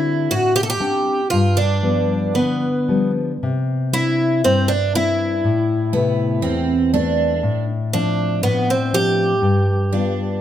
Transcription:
Already playing: D3 C4 D4 E4 F#4
0.31 A2 F#4
0.56 G4
0.63 A4
0.70 G4
0.80 C4 D4 F#5
1.30 G2 F4
1.57 D4
1.82 F3 G3 B3
2.34 D3 B3
2.88 F3 G3 B3
3.43 C3
3.93 C4 D4 E4
4.44 G2 C4
4.68 D4
4.95 C4 D4 E4
5.44 A2
5.92 C3 A3 B3 B4
6.42 E2 C4
6.93 A3 B3 C4 D4
7.43 A2
7.93 F3 C4 D4
8.43 A2 B3
8.70 C4
8.93 F3 C4 D4 G4
9.42 G2
9.92 G3 B3 D4 F4

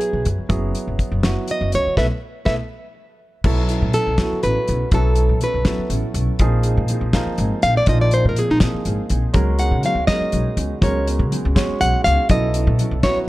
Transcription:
Already playing: F#3 B3 E4 G#4 B4
0.01 closed hi-hat
0.13 B1
0.25 F#2, closed hi-hat
0.39 muted upright bass stroke
0.49 F#1 F#3 B3 E4 G#4, kick, closed hi-hat
0.75 closed hi-hat
0.87 F#1
0.99 kick, closed hi-hat
1.12 F#1
1.23 F#3 B3 E4 F#4, snare, closed hi-hat
1.48 D#5, closed hi-hat
1.61 F#1
1.72 C#2 C#5, closed hi-hat
1.86 muted upright bass stroke
1.97 B1 A3 B3 E4 A4 B4 E5, kick, snare
2.45 B1 A3 B3 E4 A4 B4 E5, kick, snare
3.44 B1 F#3 B3 C#4 E4 A4, kick, crash
3.69 C#4 E4 A4, closed hi-hat
3.82 B2
3.93 F#3 C#4 E4 A4, closed hi-hat
4.07 B1
4.18 F#3 B3 C#4 E4 F#4 A4, kick, snare, closed hi-hat
4.32 muted upright bass stroke
4.43 A1 F#3 C#4 E4 A4 B4, closed hi-hat
4.68 B1 C#4 E4 A4, closed hi-hat
4.91 B1 F#3 B3 C#4 E4 A4, kick, closed hi-hat
5.16 C#4 E4 A4, closed hi-hat
5.29 B2
5.41 F#3 C#4 E4 A4 B4, closed hi-hat
5.54 B1
5.65 F#3 B3 C#4 E4 A4, kick, snare, closed hi-hat
5.78 muted upright bass stroke
5.90 A1 F#3 C#4 E4 A4, closed hi-hat
6.14 B1 C#4 E4 A4, closed hi-hat
6.39 A#1 F3 A#3 C4 D#4 G#4, kick, closed hi-hat
6.63 C4 D#4 G#4, closed hi-hat
6.77 A#2
6.88 F3 C4 D#4 G#4, closed hi-hat
7.01 A#1
7.13 F3 A#3 C4 D#4 G#4 A#4, kick, snare, closed hi-hat
7.26 muted upright bass stroke
7.38 G#1 F3 C4 D#4 G#4, closed hi-hat
7.62 A#1 C4 D#4 G#4 F5, closed hi-hat
7.77 D5
7.86 A#1 F3 A#3 C4 D#4 F4 G#4 D#5, kick, closed hi-hat
8.01 D5
8.11 C4 D#4 G#4 C5, closed hi-hat
8.25 A#2 A#4
8.36 F3 C4 D#4 G#4, closed hi-hat
8.50 A#1 D#4
8.60 F3 A#3 C4 D#4 G#4, kick, snare, closed hi-hat
8.74 muted upright bass stroke
8.85 G#1 F3 C4 D#4 G#4, closed hi-hat
9.10 A#1 C4 D#4 G#4, closed hi-hat
9.33 C#2 F#3 G#3 B3 C#4 D#4 F#4 G#4 A#4, kick, closed hi-hat
9.59 B3 D#4 G#4 F#5, closed hi-hat
9.71 C#3
9.83 F#3 B3 D#4 G#4 F5, closed hi-hat
9.95 C#2
10.07 F#3 G#3 B3 C#4 D#4 F#4 G#4 A#4 D#5, kick, snare, closed hi-hat
10.20 muted upright bass stroke
10.32 B1 F#3 B3 D#4 G#4, closed hi-hat
10.57 C#2 B3 D#4 G#4, closed hi-hat
10.81 C#2 F#3 G#3 B3 C#4 D#4 F#4 G#4 A#4 C#5, kick, closed hi-hat
11.06 B3 D#4 G#4, closed hi-hat
11.19 C#3
11.31 F#3 B3 D#4 G#4, closed hi-hat
11.45 C#2
11.55 F#3 G#3 B3 C#4 D#4 F#4 G#4 C#5, kick, snare, closed hi-hat
11.69 muted upright bass stroke
11.81 B1 F#3 B3 D#4 G#4 F#5, closed hi-hat
12.04 C#2 B3 D#4 G#4 F5, closed hi-hat
12.29 B1 F#3 B3 C#4 E4 A4 D#5, kick, closed hi-hat
12.54 C#4 E4 A4, closed hi-hat
12.67 B2
12.79 F#3 C#4 E4 A4, closed hi-hat
12.91 B1
13.03 F#3 B3 C#4 E4 F#4 A4 C#5, kick, snare, closed hi-hat
13.17 muted upright bass stroke

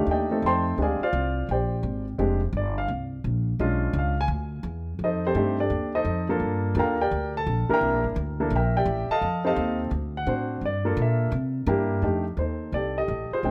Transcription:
Already playing: A3 D4 D#4 G4
0.07 D#2
0.11 G4 D5 D#5 G5
0.31 A3 C4 D#4 A4
0.42 F2 C6
0.47 C5 G5 A5
0.78 D2 G#3 C4 D4 G4
0.82 G#4 D5 F5 G#5
1.00 F4 C5 D5 F5, muted upright bass stroke
1.13 C2
1.49 A#1 G4 C5 D5 G5
1.83 G#1
2.18 F1 G#3 C4 D4 G4
2.53 G1
2.57 D5
2.78 F5
2.88 C2
3.24 A#1
3.59 B1 G#3 C#4 D4 F4
3.93 C#2
3.99 F5
4.21 G#5
4.28 D2
4.63 E2
4.99 F2
5.04 D#4 A4 C5 D#5
5.27 C4 G4 A4 C5
5.35 G2 A3 D4 D#4 G4
5.60 D4 G4 A4 D5
5.70 D#2
5.95 D#4 A4 C5 D#5
6.05 F2
6.29 A#3 D4 F4 A4
6.40 G2
6.75 D#2 A#3 D4 F4 A4
6.79 A#4 F5 G5 A#5
7.01 G4 A#4 D5 G5
7.11 D2
7.37 A4 A5
7.47 A#1
7.69 A#3 D4 E4 A#4, muted upright bass stroke
7.73 A#4 E5 G5 A#5
7.81 C2
7.93 A#1
8.04 G1
8.16 D2
8.40 A#3 D4 E4 A4
8.50 A#1
8.55 A#4 E5 G5 A#5
8.77 G4 D5 E5 G5
8.85 A1
9.09 A4 D#5 F5 A5, muted upright bass stroke
9.21 F2
9.45 C4 D#4 G4 A4 D#5 F5 A5
9.56 D#2
9.91 D2
10.17 F#5
10.27 A2 C4 D4 F#4 C5
10.61 G2
10.66 D5
10.85 A#3 D4 F4 A4
10.97 A#2
11.02 E5
11.32 C3
11.66 G2 A#3 D4 E4 G4
12.02 F2 A3 D4 D#4 G4
12.37 D#2 D#4 A4 C5
12.72 C2 G4 A4 D5
12.98 G4 A4 D#5
13.08 A1
13.31 F4 G#4 C5, muted upright bass stroke
13.43 A#1 G#3 C4 D4 G5

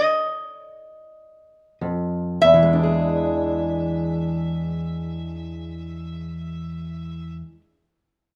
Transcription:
Already playing: D#5
1.81 F2
2.42 E2 E5
2.54 E3
2.63 G#3
2.73 D4
2.83 G#4

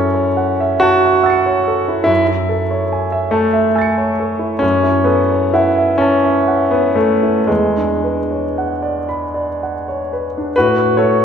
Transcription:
Already playing: F#2 C#4 E4 A4
0.15 C#5
0.37 F#5
0.61 E5
0.80 F#4 A5
1.04 E5
1.23 F#5 E6 A6
1.30 C#7
1.46 C#5
1.68 A4
1.88 E4
2.04 F#2 E4
2.27 E4
2.49 A4
2.71 C#5
2.92 G#5
3.12 E5
3.31 A3 A5
3.53 E5
3.75 G#5 E6 A6
3.82 C#7
3.98 C#5
4.20 A4
4.39 E4
4.59 F#2 C#4
4.83 E4
5.04 B3 A4
5.32 C#5
5.54 E4 F#5
5.78 E5
5.98 C#4 A5
6.24 E5
6.48 F#5
6.71 B3 C#5
6.95 A3 A4
7.23 E4
7.47 E2 G#3
7.77 D4
8.04 B4
8.31 C#5
8.58 F#5
8.83 D5
9.09 B5
9.34 D5
9.63 F#5
9.88 C#5
10.13 B4
10.38 D4
10.56 A2 F#4 B4
10.97 A3 A4 C#5

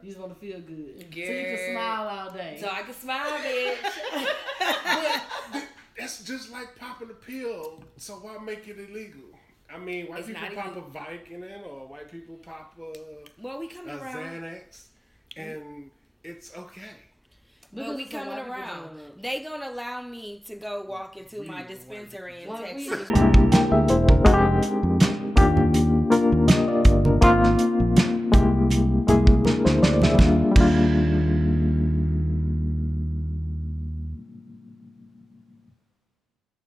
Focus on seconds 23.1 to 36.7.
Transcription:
Already playing: G#3 A#3 E4 G4 A#4
23.13 C2 G#3 A#3 D4 G4, closed hi-hat, muted conga, low conga
23.22 E4
23.34 kick
23.52 A#4 G5, snare, closed hi-hat, high conga
23.72 D2 G#4 E5
23.88 E1 E4 C5, closed hi-hat
24.09 D4 A#4, kick, high conga
24.25 F1 G#3 C4 D#4 F#4, kick, closed hi-hat, muted conga
24.34 G4
24.63 closed hi-hat
24.83 F2
25.00 snare, closed hi-hat, high conga
25.36 D#2 A#3 D4 F4 G4, kick, closed hi-hat, low conga
25.57 low conga
25.74 closed hi-hat, muted conga
26.10 A#3 D4 F4 A#4, closed hi-hat, muted conga
26.32 D#2
26.48 G4 D#5, snare, closed hi-hat, high conga
26.68 F4 D5
26.85 G1, kick, closed hi-hat
27.05 D4 A#4, high conga
27.21 G#1 A#3 C4 D#4 F4, kick, closed hi-hat, muted conga
27.43 snare
27.59 closed hi-hat
27.80 A#1
27.96 snare, closed hi-hat, high conga
28.32 C2 G#3 A#3 E4 G4, kick, closed hi-hat, low conga
28.70 closed hi-hat, muted conga
29.07 C2 G#3 A#3 E4 G#4, closed hi-hat, muted conga, low conga
29.27 kick
29.45 D4 A#4, snare, high conga
29.65 D2 E4 C5, snare
29.82 D2 D5, snare
30.02 G#4 E5, snare, high conga
30.15 G3 A#3
30.19 D#2 D4, kick, snare, muted conga
30.24 F4
30.51 G3 A#3
30.56 D#2 D4, kick, crash, muted conga
30.60 F4

